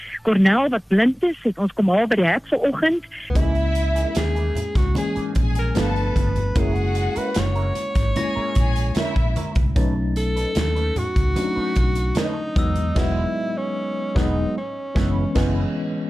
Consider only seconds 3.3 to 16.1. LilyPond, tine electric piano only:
\new Staff \with { instrumentName = "Tine electric piano" } { \time 4/4 \key fis \mixolydian \tempo 4 = 75 <gis ais cis' e'>2 <e gis ais cis'>4 <f a b d'>4 | <gis ais cis' e'>2 <gis ais cis' e'>2 | <fis a cis' dis'>2 <fis a cis' d' dis'>4. <fis gis b dis'>8 | <fis gis b dis''>8 r4 <fis gis b dis'>8 r8 <e gis b cis'>8 <e gis b cis'>8 r8 | }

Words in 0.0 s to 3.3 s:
Cornel wat blind is, het ons kom haal by die hek vanoggend.